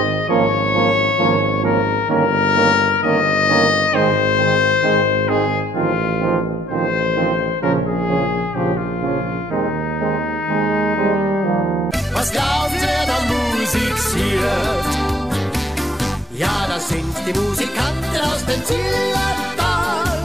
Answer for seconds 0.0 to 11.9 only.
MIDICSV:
0, 0, Header, 1, 6, 480
1, 0, Start_track
1, 0, Key_signature, -4, "major"
1, 0, Tempo, 907716
1, 1108, Time_signature, 4, 2, 24, 8
1, 3039, Tempo, 934579
1, 4479, Tempo, 966184
1, 6147, End_track
2, 0, Start_track
2, 0, Title_t, "Trumpet"
2, 0, Program_c, 0, 56
2, 0, Note_on_c, 0, 75, 108
2, 149, Note_off_c, 0, 75, 0
2, 153, Note_on_c, 0, 73, 106
2, 853, Note_off_c, 0, 73, 0
2, 872, Note_on_c, 0, 70, 86
2, 1104, Note_off_c, 0, 70, 0
2, 1112, Note_on_c, 0, 70, 109
2, 1598, Note_off_c, 0, 70, 0
2, 1604, Note_on_c, 0, 75, 110
2, 2088, Note_on_c, 0, 72, 109
2, 2096, Note_off_c, 0, 75, 0
2, 2798, Note_on_c, 0, 68, 85
2, 2806, Note_off_c, 0, 72, 0
2, 2965, Note_off_c, 0, 68, 0
2, 3035, Note_on_c, 0, 65, 90
2, 3370, Note_off_c, 0, 65, 0
2, 3526, Note_on_c, 0, 72, 103
2, 3980, Note_off_c, 0, 72, 0
2, 4002, Note_on_c, 0, 70, 78
2, 4055, Note_off_c, 0, 70, 0
2, 4124, Note_on_c, 0, 68, 85
2, 4480, Note_on_c, 0, 67, 73
2, 4487, Note_off_c, 0, 68, 0
2, 4589, Note_on_c, 0, 65, 72
2, 4596, Note_off_c, 0, 67, 0
2, 4952, Note_off_c, 0, 65, 0
2, 4957, Note_on_c, 0, 63, 83
2, 6147, Note_off_c, 0, 63, 0
2, 6147, End_track
3, 0, Start_track
3, 0, Title_t, "Flugelhorn"
3, 0, Program_c, 1, 56
3, 157, Note_on_c, 1, 61, 66
3, 242, Note_off_c, 1, 61, 0
3, 397, Note_on_c, 1, 61, 60
3, 481, Note_off_c, 1, 61, 0
3, 639, Note_on_c, 1, 61, 63
3, 724, Note_off_c, 1, 61, 0
3, 862, Note_on_c, 1, 61, 58
3, 947, Note_off_c, 1, 61, 0
3, 1106, Note_on_c, 1, 61, 64
3, 1190, Note_off_c, 1, 61, 0
3, 1356, Note_on_c, 1, 61, 53
3, 1440, Note_off_c, 1, 61, 0
3, 1608, Note_on_c, 1, 61, 59
3, 1693, Note_off_c, 1, 61, 0
3, 1843, Note_on_c, 1, 61, 61
3, 1928, Note_off_c, 1, 61, 0
3, 2076, Note_on_c, 1, 60, 63
3, 2161, Note_off_c, 1, 60, 0
3, 2313, Note_on_c, 1, 60, 57
3, 2398, Note_off_c, 1, 60, 0
3, 2558, Note_on_c, 1, 60, 60
3, 2643, Note_off_c, 1, 60, 0
3, 2790, Note_on_c, 1, 60, 56
3, 2874, Note_off_c, 1, 60, 0
3, 3037, Note_on_c, 1, 60, 56
3, 3119, Note_off_c, 1, 60, 0
3, 3274, Note_on_c, 1, 60, 52
3, 3357, Note_off_c, 1, 60, 0
3, 3527, Note_on_c, 1, 60, 54
3, 3609, Note_off_c, 1, 60, 0
3, 3770, Note_on_c, 1, 60, 59
3, 3852, Note_off_c, 1, 60, 0
3, 4010, Note_on_c, 1, 61, 59
3, 4092, Note_off_c, 1, 61, 0
3, 4244, Note_on_c, 1, 61, 50
3, 4326, Note_off_c, 1, 61, 0
3, 4485, Note_on_c, 1, 61, 52
3, 4564, Note_off_c, 1, 61, 0
3, 4725, Note_on_c, 1, 61, 49
3, 4804, Note_off_c, 1, 61, 0
3, 4958, Note_on_c, 1, 60, 54
3, 5038, Note_off_c, 1, 60, 0
3, 5202, Note_on_c, 1, 60, 45
3, 5282, Note_off_c, 1, 60, 0
3, 5437, Note_on_c, 1, 60, 48
3, 5517, Note_off_c, 1, 60, 0
3, 5684, Note_on_c, 1, 60, 50
3, 5764, Note_off_c, 1, 60, 0
3, 5912, Note_on_c, 1, 58, 52
3, 5992, Note_off_c, 1, 58, 0
3, 6147, End_track
4, 0, Start_track
4, 0, Title_t, "French horn"
4, 0, Program_c, 2, 60
4, 159, Note_on_c, 2, 58, 65
4, 244, Note_off_c, 2, 58, 0
4, 397, Note_on_c, 2, 58, 56
4, 482, Note_off_c, 2, 58, 0
4, 634, Note_on_c, 2, 58, 65
4, 718, Note_off_c, 2, 58, 0
4, 869, Note_on_c, 2, 58, 60
4, 954, Note_off_c, 2, 58, 0
4, 1106, Note_on_c, 2, 58, 62
4, 1190, Note_off_c, 2, 58, 0
4, 1355, Note_on_c, 2, 58, 58
4, 1440, Note_off_c, 2, 58, 0
4, 1605, Note_on_c, 2, 58, 60
4, 1689, Note_off_c, 2, 58, 0
4, 1856, Note_on_c, 2, 58, 60
4, 1940, Note_off_c, 2, 58, 0
4, 2089, Note_on_c, 2, 56, 64
4, 2174, Note_off_c, 2, 56, 0
4, 2330, Note_on_c, 2, 56, 52
4, 2414, Note_off_c, 2, 56, 0
4, 2564, Note_on_c, 2, 56, 61
4, 2648, Note_off_c, 2, 56, 0
4, 2804, Note_on_c, 2, 56, 57
4, 2889, Note_off_c, 2, 56, 0
4, 3045, Note_on_c, 2, 53, 59
4, 3127, Note_off_c, 2, 53, 0
4, 3290, Note_on_c, 2, 53, 58
4, 3372, Note_off_c, 2, 53, 0
4, 3534, Note_on_c, 2, 53, 54
4, 3617, Note_off_c, 2, 53, 0
4, 3768, Note_on_c, 2, 53, 49
4, 3851, Note_off_c, 2, 53, 0
4, 4002, Note_on_c, 2, 53, 56
4, 4085, Note_off_c, 2, 53, 0
4, 4240, Note_on_c, 2, 53, 49
4, 4322, Note_off_c, 2, 53, 0
4, 4482, Note_on_c, 2, 53, 53
4, 4561, Note_off_c, 2, 53, 0
4, 4718, Note_on_c, 2, 53, 49
4, 4798, Note_off_c, 2, 53, 0
4, 4956, Note_on_c, 2, 56, 52
4, 5036, Note_off_c, 2, 56, 0
4, 5203, Note_on_c, 2, 56, 46
4, 5283, Note_off_c, 2, 56, 0
4, 5446, Note_on_c, 2, 56, 50
4, 5526, Note_off_c, 2, 56, 0
4, 5686, Note_on_c, 2, 56, 47
4, 5765, Note_off_c, 2, 56, 0
4, 5920, Note_on_c, 2, 55, 52
4, 6000, Note_off_c, 2, 55, 0
4, 6147, End_track
5, 0, Start_track
5, 0, Title_t, "Trombone"
5, 0, Program_c, 3, 57
5, 150, Note_on_c, 3, 53, 65
5, 235, Note_off_c, 3, 53, 0
5, 388, Note_on_c, 3, 53, 56
5, 472, Note_off_c, 3, 53, 0
5, 625, Note_on_c, 3, 53, 60
5, 709, Note_off_c, 3, 53, 0
5, 861, Note_on_c, 3, 53, 62
5, 946, Note_off_c, 3, 53, 0
5, 1101, Note_on_c, 3, 51, 67
5, 1185, Note_off_c, 3, 51, 0
5, 1347, Note_on_c, 3, 51, 59
5, 1431, Note_off_c, 3, 51, 0
5, 1603, Note_on_c, 3, 51, 60
5, 1687, Note_off_c, 3, 51, 0
5, 1842, Note_on_c, 3, 51, 62
5, 1926, Note_off_c, 3, 51, 0
5, 2079, Note_on_c, 3, 51, 64
5, 2164, Note_off_c, 3, 51, 0
5, 2321, Note_on_c, 3, 51, 57
5, 2406, Note_off_c, 3, 51, 0
5, 2551, Note_on_c, 3, 51, 61
5, 2635, Note_off_c, 3, 51, 0
5, 2795, Note_on_c, 3, 51, 57
5, 2880, Note_off_c, 3, 51, 0
5, 3040, Note_on_c, 3, 51, 61
5, 3122, Note_off_c, 3, 51, 0
5, 3283, Note_on_c, 3, 51, 53
5, 3365, Note_off_c, 3, 51, 0
5, 3527, Note_on_c, 3, 51, 57
5, 3609, Note_off_c, 3, 51, 0
5, 3760, Note_on_c, 3, 51, 53
5, 3843, Note_off_c, 3, 51, 0
5, 3999, Note_on_c, 3, 49, 61
5, 4081, Note_off_c, 3, 49, 0
5, 4236, Note_on_c, 3, 49, 49
5, 4319, Note_off_c, 3, 49, 0
5, 4478, Note_on_c, 3, 49, 53
5, 4557, Note_off_c, 3, 49, 0
5, 4707, Note_on_c, 3, 49, 51
5, 4787, Note_off_c, 3, 49, 0
5, 4951, Note_on_c, 3, 51, 55
5, 5031, Note_off_c, 3, 51, 0
5, 5200, Note_on_c, 3, 51, 46
5, 5279, Note_off_c, 3, 51, 0
5, 5439, Note_on_c, 3, 56, 73
5, 5663, Note_off_c, 3, 56, 0
5, 5677, Note_on_c, 3, 55, 73
5, 5914, Note_on_c, 3, 53, 68
5, 5922, Note_off_c, 3, 55, 0
5, 6147, Note_off_c, 3, 53, 0
5, 6147, End_track
6, 0, Start_track
6, 0, Title_t, "Tuba"
6, 0, Program_c, 4, 58
6, 0, Note_on_c, 4, 32, 71
6, 100, Note_off_c, 4, 32, 0
6, 157, Note_on_c, 4, 32, 77
6, 576, Note_off_c, 4, 32, 0
6, 634, Note_on_c, 4, 32, 74
6, 1052, Note_off_c, 4, 32, 0
6, 1111, Note_on_c, 4, 31, 81
6, 1549, Note_off_c, 4, 31, 0
6, 1605, Note_on_c, 4, 31, 73
6, 2031, Note_off_c, 4, 31, 0
6, 2091, Note_on_c, 4, 32, 75
6, 2508, Note_off_c, 4, 32, 0
6, 2562, Note_on_c, 4, 32, 71
6, 2980, Note_off_c, 4, 32, 0
6, 3038, Note_on_c, 4, 33, 76
6, 3470, Note_off_c, 4, 33, 0
6, 3528, Note_on_c, 4, 33, 69
6, 3946, Note_off_c, 4, 33, 0
6, 4001, Note_on_c, 4, 34, 72
6, 4420, Note_off_c, 4, 34, 0
6, 4478, Note_on_c, 4, 34, 62
6, 4898, Note_off_c, 4, 34, 0
6, 4954, Note_on_c, 4, 39, 65
6, 5384, Note_off_c, 4, 39, 0
6, 5441, Note_on_c, 4, 39, 58
6, 5862, Note_off_c, 4, 39, 0
6, 5913, Note_on_c, 4, 39, 63
6, 6147, Note_off_c, 4, 39, 0
6, 6147, End_track
0, 0, End_of_file